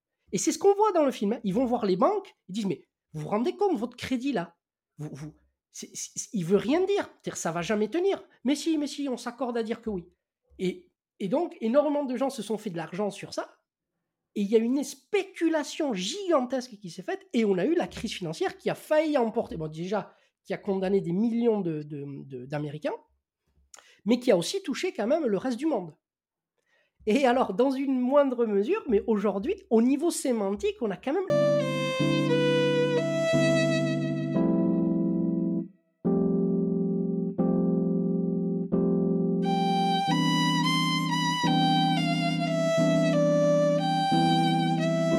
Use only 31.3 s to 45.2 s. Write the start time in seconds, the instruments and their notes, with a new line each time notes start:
Already playing: tine electric piano D3 G3 B3 C4 E4, violin D5
31.61 violin C5
31.99 tine electric piano D3 G3 C4 D4 E4
32.28 violin B4
32.97 violin E5
33.33 tine electric piano D3 G3 B3 C4 E4
34.35 tine electric piano F3 G3 A3 C4 E4
36.05 tine electric piano F3 G3 A3 C4 G4
37.38 tine electric piano F3 G3 A3 C4 G4
38.72 tine electric piano F3 G3 A3 C4 G4
39.44 violin G5
40.08 tine electric piano E3 G3 B3 C4 D4, violin B5
40.63 violin C6
41.11 violin B5
41.43 tine electric piano E3 G3 B3 C4 D4, violin G5
41.97 violin F5
42.40 violin F5
42.47 violin E5
42.77 tine electric piano E3 G3 B3 C4 D4
43.13 violin D5
43.80 violin G5
44.11 tine electric piano E3 G3 B3 C4 E4
44.80 violin E5
45.11 tine electric piano G3 A3 C4 E4 F4